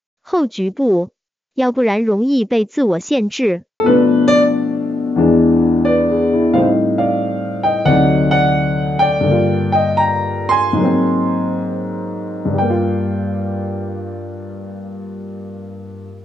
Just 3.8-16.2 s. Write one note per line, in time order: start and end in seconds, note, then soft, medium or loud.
3.84 5.16 B2 medium
3.84 5.16 F3 medium
3.84 5.17 A3 soft
3.84 4.27 B4 medium
3.88 5.17 D4 medium
4.28 4.41 D5 loud
5.16 6.54 E2 medium
5.16 6.54 E3 medium
5.16 6.54 G#3 medium
5.16 6.55 D4 medium
5.85 6.28 B4 medium
5.85 6.50 D5 medium
6.10 6.45 G#4 medium
6.33 6.67 E4 soft
6.53 7.86 A2 medium
6.53 7.87 G3 soft
6.53 7.88 C4 soft
6.53 6.65 C5 medium
6.53 6.64 F5 medium
6.58 7.89 D#4 medium
6.98 7.61 D5 medium
6.98 7.67 F5 medium
7.63 7.85 D#5 medium
7.63 7.87 G5 medium
7.85 9.24 D2 medium
7.85 9.25 C3 medium
7.85 8.28 D5 medium
7.85 8.27 F#5 medium
7.89 9.26 F#3 medium
7.89 9.27 D#4 medium
8.31 8.97 D5 medium
8.31 8.97 F#5 loud
8.99 9.70 D5 medium
8.99 9.71 G5 loud
9.21 10.75 G2 medium
9.21 10.77 D3 soft
9.28 10.78 A#3 medium
9.28 10.80 F4 medium
9.72 9.97 D#5 medium
9.72 9.96 G5 medium
9.97 10.47 G5 medium
9.97 10.51 A#5 loud
10.49 11.61 G#5 medium
10.49 11.59 C6 loud
10.73 12.56 G#2 medium
10.73 12.57 F#3 medium
10.80 12.59 A#3 medium
10.84 12.61 C4 medium
12.45 16.07 G2 medium
12.53 16.15 G3 medium
12.58 16.24 A#3 medium
12.58 16.16 G5 medium
12.70 16.25 F4 medium